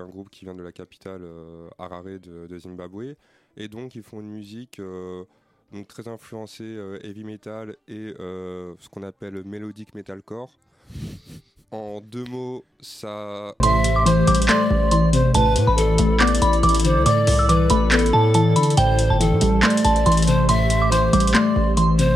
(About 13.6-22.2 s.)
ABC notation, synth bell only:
X:1
M:4/4
L:1/16
Q:1/4=140
K:Am
V:1 name="Synth bell"
c'3 d' c'2 d'2 c'4 c'2 z2 | a3 b4- b d'2 b2 d'4 | d'3 e' d'2 b4 a2 a2 b2 | g3 a4- a c'2 a2 c'4 |
c'3 d' c'2 d'2 c'4 c'2 z2 |]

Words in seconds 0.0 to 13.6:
est un groupe qui vient de la capitale euh, Harare de, de Zimbabwe, et donc ils font une musique. euh, donc très influencée euh, heavy metal et euh, ce qu'on appelle melodic metalcore. En deux mots, ça